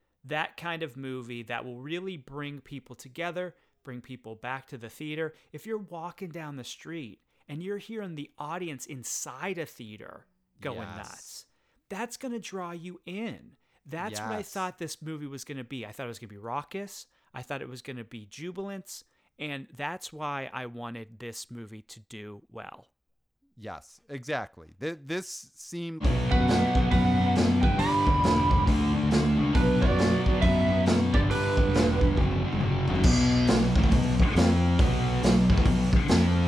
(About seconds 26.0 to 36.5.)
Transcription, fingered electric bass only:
X:1
M:4/4
L:1/16
Q:"Swing" 1/4=137
K:Bm
V:1 name="Fingered electric bass" clef=bass
B,,,2 z F,,2 z3 F,,6 G,,, G,,, | G,,2 z E,,,4- E,,, D,,2 z D,,3 C,,2 | B,,,2 z F,,2 z3 F,,6 G,,, G,,, | G,,2 z E,,,4- E,,, F,,,2 z F,,,3 F,,,2 |
B,,,4 B,,,2 A,,,2 B,,,2 z2 =F,,4 | B,,,4 B,,,2 A,,,2 B,,,2 z2 =F,,4 |]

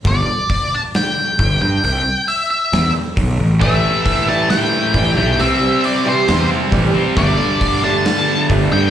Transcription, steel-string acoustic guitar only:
X:1
M:4/4
L:1/8
Q:1/4=135
K:Clyd
V:1 name="Steel-string acoustic guitar" clef=bass
z8 | z8 | [A,,E,G,] [A,,E,] [A,,E,] [A,,E,G,] [A,,E,] [A,,E,] [A,,E,G,] [A,,E,] | [C,E,G,] [C,E,] [C,E,] [C,E,G,] [C,E,] [C,E,] [C,E,G,] [C,E,] |
[G,A,D] [G,A,] [G,A,] [G,A,D] [G,A,] [G,A,] [G,A,D] [G,A,] |]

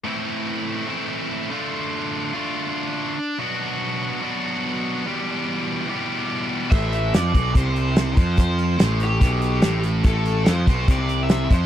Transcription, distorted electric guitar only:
X:1
M:4/4
L:1/8
Q:1/4=144
K:Am
V:1 name="Distorted electric guitar" clef=bass
[A,,E,A,CE]4 [A,,E,A,CE]3 [D,A,DF]- | [D,A,DF]3 [D,A,DF]4 z | [B,,^F,B,D^F]4 [B,,F,B,DF]4 | [E,,B,,E,G,B,G]4 [E,,B,,E,G,B,G]4 |
A,,2 F, B,, C,3 F,- | F,2 A,,2 B,,2 A,,2 | A,,2 F, B,, C,3 F, |]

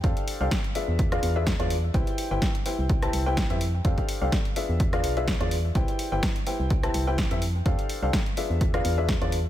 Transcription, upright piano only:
X:1
M:4/4
L:1/16
Q:"Swing 16ths" 1/4=126
K:C
V:1 name="Upright piano"
[DGAcf]3 [DGAcf] z2 [DF_ABe]3 [DF^GBf]2 [DFGBe] z [DFGBd] z2 | [EGBcg]3 [EGBcg] z2 [EGBcg]3 [EGBca]2 [EGBcg] z [EGBce] z2 | [DGAcf]3 [DGAcf] z2 [DF_ABe]3 [DF^GBf]2 [DFGBe] z [DFGBd] z2 | [EGBcg]3 [EGBcg] z2 [EGBcg]3 [EGBca]2 [EGBcg] z [EGBce] z2 |
[DGAcf]3 [DGAcf] z2 [DF_ABe]3 [DF^GBf]2 [DFGBe] z [DFGBd] z2 |]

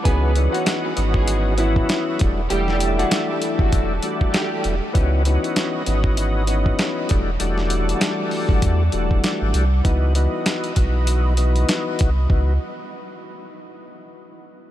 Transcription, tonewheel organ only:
X:1
M:4/4
L:1/8
Q:"Swing 16ths" 1/4=98
K:Elyd
V:1 name="Tonewheel organ"
[E,B,CDF] [E,B,CDF]2 [E,B,CDF]2 [E,B,CEF]2 [E,=G,=A,=DF] | [E,=G,=A,=DE]4- [E,G,A,DE] [E,G,A,DF]2 z | [E,B,CDF] [E,B,CDF]2 [E,B,CDF]2 [E,B,CDF]2 [E,=G,=A,=DF] | [E,=G,=A,=DF]4- [E,G,A,DF] [E,G,A,DF]2 z |
[E,B,DF] [E,B,DF]2 [E,B,DF]2 [E,B,DF]2 z | [E,B,DF] z6 z |]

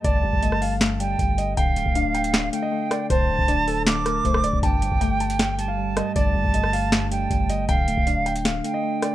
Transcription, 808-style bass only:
X:1
M:4/4
L:1/16
Q:1/4=157
K:Dphr
V:1 name="808-style bass" clef=bass
G,,,2 G,,, G,,, G,,,8 G,,,4 | D,,,3 D,,,6- D,,, z6 | D,,,2 D,,, D,,, D,,,8 D,,,3 D,,, | G,,,3 G,,,12 z |
G,,,2 G,,, G,,, G,,,8 G,,,4 | D,,,3 D,,,6- D,,, z6 |]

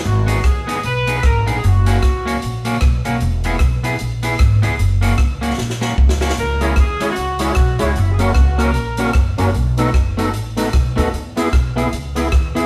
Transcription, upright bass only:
X:1
M:4/4
L:1/8
Q:"Swing" 1/4=152
K:F#mix
V:1 name="Upright bass" clef=bass
G,,,2 D,,2 B,,,2 G,,, A,,, | F,,,2 C,,2 A,,,2 B,,, B,,, | E,,,2 B,,,2 A,,,2 G,,, C,, | F,,,2 C,,2 A,,,2 C,,2 |
C,,2 D,,2 C,,2 B,,, C,, | F,,,2 C,,2 A,,,2 F,,, F,,, | B,,,2 F,,,2 =A,,,2 B,,, D,, | E,,2 B,,,2 C,,2 D,,2 |]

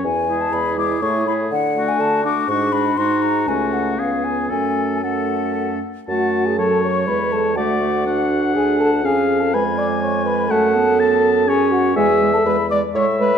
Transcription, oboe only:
X:1
M:3/4
L:1/8
Q:1/4=122
K:F#m
V:1 name="Oboe"
z G2 G G G | z F2 F F F | F2 F2 G2 | A2 A3 z |
a2 c4 | d2 f4 | ^e2 g4 | f2 a2 c2 |
e3 z e2 |]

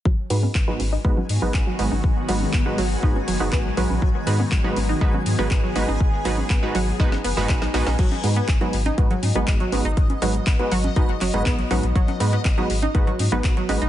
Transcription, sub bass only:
X:1
M:4/4
L:1/16
Q:1/4=121
K:G#m
V:1 name="Sub bass" clef=bass
G,,, z G,, z G,,, z G,,, z G,,, z G,, G,,, G,,, z G,,, G,,, | G,,, z G,,, z G,,, z G,,, z F,,, z F,,, F,,, A,,, z A,,, A,,, | G,,, z G,, z G,,, z G,,, z G,,, z G,, G,,, G,,, z G,,, G,,, | G,,, z G,,, z G,,, z G,,, z F,,, z F,,, F,,, A,,, z A,,, A,,, |
G,,, z G,, z G,,, z G,,, z G,,, z G,, G,,, G,,, z G,,, G,,, | G,,, z G,,, z G,,, z G,,, z F,,, z F,,, F,,, A,,, z A,,, A,,, | G,,, z G,, z G,,, z G,,, z G,,, z G,, G,,, G,,, z G,,, G,,, |]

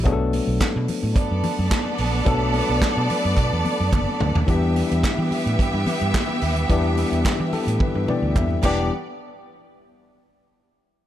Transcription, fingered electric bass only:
X:1
M:4/4
L:1/16
Q:1/4=108
K:Em
V:1 name="Fingered electric bass" clef=bass
B,,,3 B,,, z B,, z A,, z F,, z F,, z2 ^A,,,2 | B,,,3 B,,, z B,, z F,, B,, E,, z F,, F,,, z D,, ^D,, | E,,3 E,, z E, z A,, z G,, z G,, z2 ^D,,2 | E,,3 E,, z E, z A,, z G,, z D,, E,,2 E,,,2 |
z16 |]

